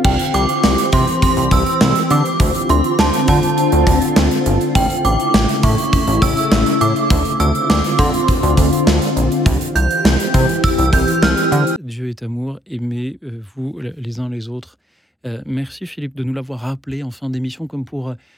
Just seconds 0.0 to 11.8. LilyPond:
<<
  \new Staff \with { instrumentName = "Synth bell" } { \time 4/4 \key d \minor \tempo 4 = 102 g''8 d'''4 c'''8 c'''8 e'''4 d'''8~ | d'''8 c'''8 a''8 a''4. r4 | g''8 d'''4 cis'''8 cis'''8 e'''4 d'''8~ | d'''8 e'''8 d'''8 c'''4. r4 |
r8 g'''4 r8 e'''8 g'''8 f'''4 | }
  \new Staff \with { instrumentName = "String machine" } { \time 4/4 \key d \minor <e c' g'>2.~ <e c' g'>8 <d c' f'>8~ | <d c' f'>1 | <cis a e'>1 | <d c' f'>1 |
<e c' g'>2.~ <e c' g'>8 <d c' f'>8 | }
  \new Staff \with { instrumentName = "Analog synth bass" } { \clef bass \time 4/4 \key d \minor c,16 r16 c,16 r16 c,16 r16 c16 r8 c,16 c,16 r16 c,16 r16 d16 r16 | d,16 r16 d,16 r16 d,16 r16 d16 r8 d,16 d,16 r16 d,16 r16 g,,16 r16 | a,,16 r16 a,,16 r16 a,,16 r16 a,16 r8 a,,16 a,,16 r16 a,,16 r16 a,16 r16 | d,16 r16 d,16 r16 d,16 r16 d16 r8 d,16 d,16 r16 d,16 r16 bes,,16 r16 |
c,16 r16 c,16 r16 c,16 r16 c16 r8 c,16 c,16 r16 c,16 r16 d16 r16 | }
  \new DrumStaff \with { instrumentName = "Drums" } \drummode { \time 4/4 <cymc bd>16 hh16 hh16 hh16 sn16 hh16 <hh bd>16 hh16 <hh bd>16 hh16 <hh bd>16 hh16 sn16 hh16 hh16 hh16 | <hh bd>16 hh16 hh16 hh16 sn16 hh16 <hh bd>16 hh16 hh16 hh16 <hh bd>16 hh16 sn16 hh16 hh16 hh16 | <hh bd>16 hh16 hh16 hh16 sn16 hh16 <hh bd>16 hh16 <hh bd>16 hh16 <hh bd>16 hh16 sn16 hh16 hh16 hh16 | <hh bd>16 hh16 hh16 hh16 sn16 hh16 <hh bd>16 hh16 <hh bd>16 hh16 <hh bd>16 hh16 sn16 hh16 hh16 hh16 |
<hh bd>16 hh16 hh16 hh16 sn16 hh16 <hh bd>16 hh16 <hh bd>16 hh16 <hh bd>16 hh16 sn16 hh16 hh16 hh16 | }
>>